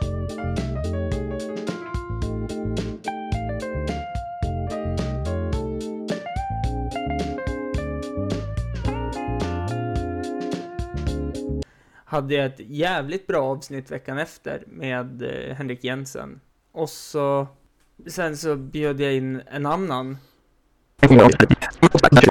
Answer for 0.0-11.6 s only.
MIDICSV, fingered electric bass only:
0, 0, Header, 1, 3, 480
1, 0, Start_track
1, 0, Tempo, 551978
1, 21, Time_signature, 4, 2, 24, 8
1, 10113, End_track
2, 0, Start_track
2, 0, Title_t, "Fingered electric bass"
2, 0, Program_c, 0, 33
2, 13, Note_on_c, 0, 29, 94
2, 219, Note_off_c, 0, 29, 0
2, 380, Note_on_c, 0, 29, 85
2, 479, Note_off_c, 0, 29, 0
2, 496, Note_on_c, 0, 36, 95
2, 729, Note_off_c, 0, 36, 0
2, 729, Note_on_c, 0, 41, 78
2, 972, Note_off_c, 0, 41, 0
2, 972, Note_on_c, 0, 36, 84
2, 1178, Note_off_c, 0, 36, 0
2, 1823, Note_on_c, 0, 33, 91
2, 2123, Note_off_c, 0, 33, 0
2, 2304, Note_on_c, 0, 33, 84
2, 2507, Note_off_c, 0, 33, 0
2, 2889, Note_on_c, 0, 33, 87
2, 3096, Note_off_c, 0, 33, 0
2, 3259, Note_on_c, 0, 38, 85
2, 3464, Note_off_c, 0, 38, 0
2, 3849, Note_on_c, 0, 29, 88
2, 4055, Note_off_c, 0, 29, 0
2, 4216, Note_on_c, 0, 29, 89
2, 4315, Note_off_c, 0, 29, 0
2, 4326, Note_on_c, 0, 36, 91
2, 4575, Note_off_c, 0, 36, 0
2, 4575, Note_on_c, 0, 41, 80
2, 4810, Note_off_c, 0, 41, 0
2, 4810, Note_on_c, 0, 36, 86
2, 5016, Note_off_c, 0, 36, 0
2, 5654, Note_on_c, 0, 33, 83
2, 5754, Note_off_c, 0, 33, 0
2, 5772, Note_on_c, 0, 34, 105
2, 5978, Note_off_c, 0, 34, 0
2, 6143, Note_on_c, 0, 38, 84
2, 6347, Note_off_c, 0, 38, 0
2, 6735, Note_on_c, 0, 38, 87
2, 6940, Note_off_c, 0, 38, 0
2, 7106, Note_on_c, 0, 43, 80
2, 7202, Note_off_c, 0, 43, 0
2, 7221, Note_on_c, 0, 32, 73
2, 7436, Note_off_c, 0, 32, 0
2, 7456, Note_on_c, 0, 34, 81
2, 7674, Note_off_c, 0, 34, 0
2, 7697, Note_on_c, 0, 34, 89
2, 7902, Note_off_c, 0, 34, 0
2, 8068, Note_on_c, 0, 34, 92
2, 8164, Note_off_c, 0, 34, 0
2, 8179, Note_on_c, 0, 41, 92
2, 8424, Note_off_c, 0, 41, 0
2, 8424, Note_on_c, 0, 46, 83
2, 8660, Note_off_c, 0, 46, 0
2, 8660, Note_on_c, 0, 41, 88
2, 8864, Note_off_c, 0, 41, 0
2, 9514, Note_on_c, 0, 38, 92
2, 9813, Note_off_c, 0, 38, 0
2, 9992, Note_on_c, 0, 38, 81
2, 10113, Note_off_c, 0, 38, 0
2, 10113, End_track
3, 0, Start_track
3, 0, Title_t, "Muted fingered electric bass strokes"
3, 2171, Note_on_c, 9, 29, 36
3, 2258, Note_off_c, 9, 29, 0
3, 9867, Note_on_c, 9, 29, 35
3, 9954, Note_off_c, 9, 29, 0
3, 10113, End_track
0, 0, End_of_file